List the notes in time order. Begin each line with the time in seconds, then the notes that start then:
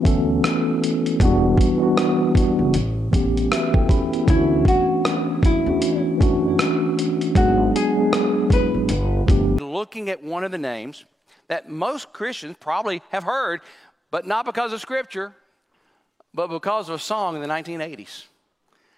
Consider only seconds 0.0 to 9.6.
Already playing: E3 A3 B3 C#4 E4 F#4
0.02 D2 E3 A3 B3 C#4, kick
0.06 A4, closed hi-hat
0.44 cross-stick, closed hi-hat
0.84 closed hi-hat
1.06 closed hi-hat
1.20 E1 E3 G3 B3 D4, kick, closed hi-hat
1.25 F#4
1.58 kick, closed hi-hat
1.77 E3 G3 B3 D4
1.82 F#4
1.97 cross-stick, closed hi-hat
2.33 E3 G3 B3 D4, kick
2.37 F#4, closed hi-hat
2.59 F#1
2.74 A1, closed hi-hat
3.11 A1 E3 A3 B3 C#4, kick, closed hi-hat
3.16 G4
3.37 closed hi-hat
3.52 F#4 B4 E5, cross-stick, closed hi-hat
3.74 E4 A4 G5, kick
3.89 C#4 G4 B5, kick, closed hi-hat
4.13 B3 E4, closed hi-hat
4.26 D2 E3 A3 C#4 D4, kick, closed hi-hat
4.30 E4
4.36 F#4
4.65 F#4, kick, closed hi-hat
5.05 cross-stick, closed hi-hat
5.43 E4, kick, closed hi-hat
5.64 E2 E3 A3 C#4 D4
5.69 F#4
5.82 closed hi-hat
6.17 F#2 E3 A3 C#4 D4, kick
6.22 F#4, closed hi-hat
6.59 cross-stick, closed hi-hat
6.99 closed hi-hat
7.21 closed hi-hat
7.35 G#1 F#3 G#3 B3 D4 F#4, kick, closed hi-hat
7.39 G#4
7.76 G#4, closed hi-hat
7.96 F#3 G#3 B3 D4
8.00 G#4
8.13 cross-stick, closed hi-hat
8.48 F#3 G#3 B3 D4, kick, closed hi-hat
8.53 E4 B4
8.74 A1
8.89 G1, closed hi-hat
9.26 G1 F3 A3 B3 D4, kick, closed hi-hat
9.31 G4